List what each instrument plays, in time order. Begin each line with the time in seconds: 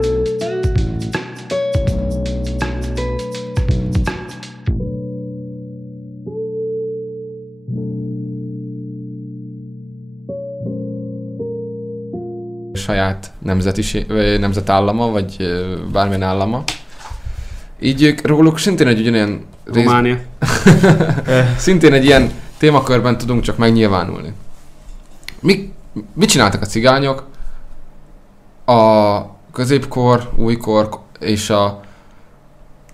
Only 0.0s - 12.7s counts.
Already playing: analog synth bass B1, tine electric piano B2 F#3 A3 D4 C#5, nylon-string guitar A4
0.03 closed hi-hat, shaker
0.26 closed hi-hat, shaker
0.39 nylon-string guitar F#4, closed hi-hat, shaker
0.63 kick, closed hi-hat, shaker
0.76 analog synth bass A1, kick, closed hi-hat
1.00 closed hi-hat, shaker
1.12 cross-stick, closed hi-hat, shaker
1.36 closed hi-hat, shaker
1.50 nylon-string guitar C#5, closed hi-hat
1.73 analog synth bass A1, kick, closed hi-hat, shaker
1.83 tine electric piano B2 F#3
1.87 analog synth bass B1, tine electric piano A3 D4, kick, closed hi-hat, shaker
1.92 tine electric piano C#5
2.11 shaker
2.26 closed hi-hat
2.44 closed hi-hat, shaker
2.59 cross-stick, closed hi-hat, shaker
2.82 closed hi-hat, shaker
2.95 nylon-string guitar B4, closed hi-hat, shaker
3.19 closed hi-hat, shaker
3.32 closed hi-hat, shaker
3.56 kick, cross-stick, closed hi-hat, shaker
3.69 analog synth bass B1, kick, closed hi-hat
3.93 kick, closed hi-hat, shaker
4.05 cross-stick, closed hi-hat, shaker
4.29 closed hi-hat, shaker
4.43 closed hi-hat
4.65 analog synth bass A1, kick, closed hi-hat, shaker
4.75 tine electric piano B2 F#3
4.80 tine electric piano A3 D4, nylon-string guitar B4
4.85 tine electric piano C#5
6.26 nylon-string guitar A4
7.68 tine electric piano B2 F#3
7.73 tine electric piano A3 D4
7.78 tine electric piano A4
10.29 nylon-string guitar C#5
10.60 tine electric piano A#2 F3
10.65 tine electric piano G#3 C#4, nylon-string guitar C5
10.70 tine electric piano A#4
11.39 nylon-string guitar A#4
12.13 nylon-string guitar F4